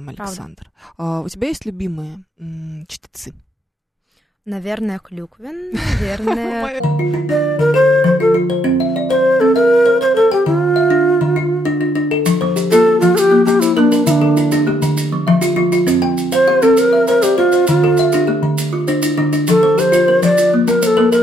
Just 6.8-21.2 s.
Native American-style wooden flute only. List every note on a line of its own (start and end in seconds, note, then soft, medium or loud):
7.31 7.58 D5 medium
7.60 7.74 A#4 medium
7.75 8.03 C5 medium
8.06 8.19 C5 medium
8.21 8.34 A4 medium
9.10 9.42 C5 medium
9.40 9.55 A4 medium
9.55 9.97 A#4 medium
10.02 10.15 C5 loud
10.16 10.30 A4 medium
10.33 10.46 G4 medium
10.47 11.93 F4 medium
12.71 12.99 A4 loud
13.00 13.17 F4 loud
13.15 13.45 G4 loud
13.15 13.20 A4 loud
13.45 13.61 G4 medium
13.60 13.75 E4 medium
13.75 14.04 D4 medium
13.75 13.80 E4 medium
14.06 14.11 E4 medium
14.10 14.62 D4 medium
16.33 16.64 C5 loud
16.63 16.80 A4 loud
16.79 17.08 A#4 loud
17.08 17.24 A#4 medium
17.23 17.37 G4 medium
17.38 17.65 F4 medium
17.68 18.24 F4 medium
19.50 19.81 A4 medium
19.79 20.23 C5 medium
20.24 20.51 D5 loud
20.68 20.82 A#4 medium
20.82 20.88 A#4 medium
20.87 21.12 A4 loud
21.13 21.22 A#4 medium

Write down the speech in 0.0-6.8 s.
Правда. Александр. А, у тебя есть любимые м, чтецы? Наверное, Клюквин, наверное... Моя